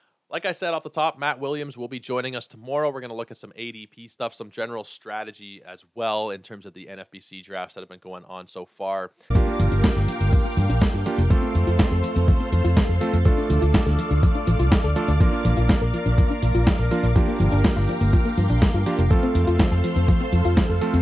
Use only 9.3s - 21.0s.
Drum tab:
HH |xxxxxxxxxxxxxxxx|xxxxxxxxxxxxxxxx|xxxxxxxxxxxxxxxx|xxxxxxxxxxxxxxxx|
SD |----oo------o---|----o-------o---|----oo------o---|----o-------o---|
BD |o---o---o---o---|o---o---o---o---|o---o---o---o---|o---o---o---o---|

HH |xxxxxxxxxxxxxxxx|xxxxxxxxxxxxxxxx|
SD |----oo------o---|----o-------o---|
BD |o---o---o---o---|o---o---o---o---|